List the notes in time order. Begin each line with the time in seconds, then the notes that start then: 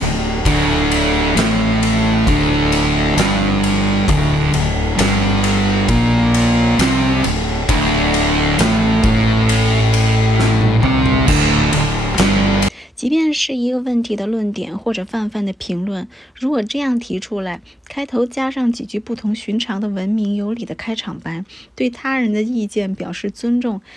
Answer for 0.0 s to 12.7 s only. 0.00 D1 D2, ride
0.45 D1 D2 D3, kick, ride
0.91 ride
1.36 A1 A2 A3, snare, ride
1.83 ride
2.27 D1 D2 D3, kick, ride
2.72 ride
3.17 G1 G2 G3, snare, ride
3.64 ride
4.08 D1 D2 D3, kick, ride
4.53 D1 D2, ride
4.98 G1 G2 G3, snare, ride
5.44 ride
5.88 A#1 A#2 A#3, kick, ride
6.34 ride
6.79 C2 C3 C4, snare, ride
7.24 D1 D2, ride
7.68 D1 D2 D3, kick, ride
8.14 ride
8.59 A1 A2 A3, snare, ride
9.04 A1 A2 A3, kick, ride
9.49 ride
9.94 ride
10.40 snare
10.61 high tom
10.83 C2 C3 C4, mid tom
11.06 floor tom
11.27 D1 D2 D3, kick, crash
11.73 D1 D2, ride
12.18 G1 G2 G3, snare, ride
12.62 ride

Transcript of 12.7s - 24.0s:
即便是一个问题的论点或者泛泛的评论，如果这样提出来，开头加上几句不同寻常的文明有礼的开场白，对他人的意见表示尊重，